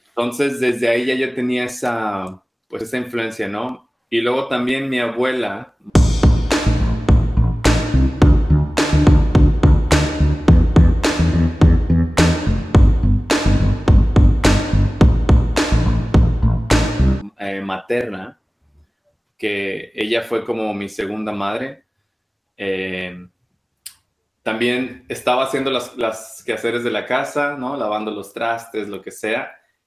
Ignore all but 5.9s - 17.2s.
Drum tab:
CC |x-------|--------|--------|--------|
SD |--o---o-|--o---o-|--o---o-|--o---o-|
BD |oo--o---|o--ooo--|oo--o---|o---oo--|

CC |--------|
SD |--o---o-|
BD |oo--o---|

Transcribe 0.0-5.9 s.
Entonces desde ahí ya yo tenía esa, pues esa influencia, ¿no? Y luego también mi abuela